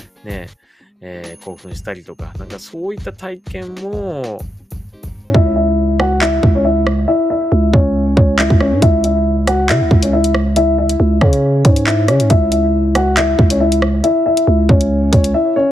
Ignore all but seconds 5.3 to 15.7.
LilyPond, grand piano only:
\new Staff \with { instrumentName = "Grand piano" } { \time 4/4 \key cis \minor \tempo 4 = 138 <e' e''>8 <e' e''>4 <fis' fis''>8 <e' e''>8. <cis' cis''>16 <e' e''>8 r8 | <e' e''>8 <e' e''>4 <cis' cis''>4 <cis' cis''>8 <e' e''>8 <cis' cis''>8 | <e' e''>8 <e' e''>4 <fis' fis''>8 <e' e''>8. <cis' cis''>16 <e' e''>8 r8 | <e' e''>8 <e' e''>4 <cis' cis''>4 <cis' cis''>8 <e' e''>8 <cis' cis''>8 |
<e' e''>8 <e' e''>4 <fis' fis''>8 <e' e''>8. <cis' cis''>16 <e' e''>8 r8 | <e' e''>8 <e' e''>4 <cis' cis''>4 <cis' cis''>8 <e' e''>8 <cis' cis''>8 | }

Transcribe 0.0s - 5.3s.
ね、えー、興奮したりとか、なんかそういった体験も、